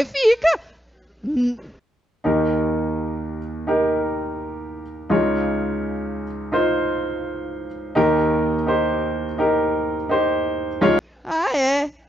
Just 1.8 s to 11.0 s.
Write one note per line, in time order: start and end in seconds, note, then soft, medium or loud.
2.24 5.07 D#2 soft
2.24 5.07 D#3 soft
2.24 3.38 D#4 medium
2.24 3.38 G4 soft
2.24 3.39 A#4 medium
3.67 4.81 D#4 medium
3.67 4.81 G4 medium
3.67 4.82 A#4 medium
5.09 7.92 C#2 medium
5.09 7.92 C#3 medium
5.09 6.24 D#4 medium
5.09 6.24 F4 medium
5.09 6.25 C#5 medium
6.52 7.66 D#4 medium
6.52 7.67 F4 medium
6.52 7.67 C5 medium
7.95 10.78 D#2 medium
7.95 10.78 D#3 medium
7.95 8.52 D#4 medium
7.95 8.53 G4 medium
7.95 8.53 A#4 medium
8.66 9.24 D#4 medium
8.66 9.24 G4 medium
8.66 9.25 C5 medium
9.38 9.95 D#4 medium
9.38 9.96 G4 medium
9.38 9.96 A#4 medium
10.09 10.67 D#4 medium
10.09 10.67 G4 medium
10.09 10.68 C5 medium
10.81 10.99 C#2 medium
10.81 10.99 C#3 medium
10.81 10.99 D#4 medium
10.81 10.99 F4 medium
10.81 10.99 C#5 medium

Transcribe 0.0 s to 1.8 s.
fica. Hum.